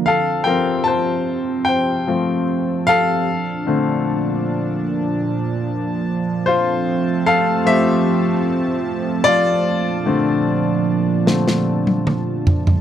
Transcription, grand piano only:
0.06 A4 F5
0.44 F3 C4 A4 A#4 G5
0.84 C5 A5
1.65 G5
1.69 C5
2.08 F3 A3 C4
2.87 A4 F5
3.67 D3 A3 C4
6.46 F4 C5
7.26 A4 F5
7.65 F3 A3 C4 G4 E5
9.24 F4 D5
10.06 D3 A3 C4
11.26 D3 A3 C4

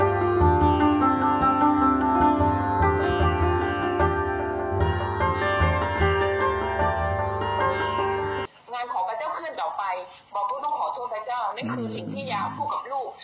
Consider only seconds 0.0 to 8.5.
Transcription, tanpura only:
Already playing: D2 G2 D3
0.56 D3
1.15 D3
1.77 D2
2.36 G2
2.93 D3
3.52 D3
4.10 D2
4.69 G2
5.28 D3
5.87 D3
6.47 D2
7.06 G2
7.64 D3
8.22 D3

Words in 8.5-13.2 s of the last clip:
งานของพระเจ้าเคลื่อนต่อไปบอกลูกต้องขอโทษพระเจ้านั่นคือสิ่งที่อยากพูดกับลูก